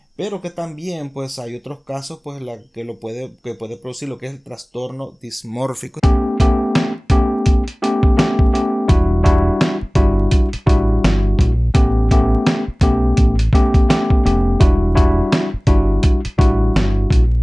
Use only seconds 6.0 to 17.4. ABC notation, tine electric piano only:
X:1
M:4/4
L:1/8
Q:"Swing 16ths" 1/4=84
K:Edor
V:1 name="Tine electric piano"
[A,B,CG] [A,B,CG] z [A,B,CG] z [A,B,CG] [A,B,CG] [A,B,CG] | [G,DEF] [G,DEF] z [G,DEF] z [G,DEF]2 z | [A,B,CG] [A,B,CG] z [A,B,CG] z [A,B,CG] [A,B,CG] [A,B,CG] | [G,DEF] [G,DEF] z [G,DEF] z [G,DEF]2 z |]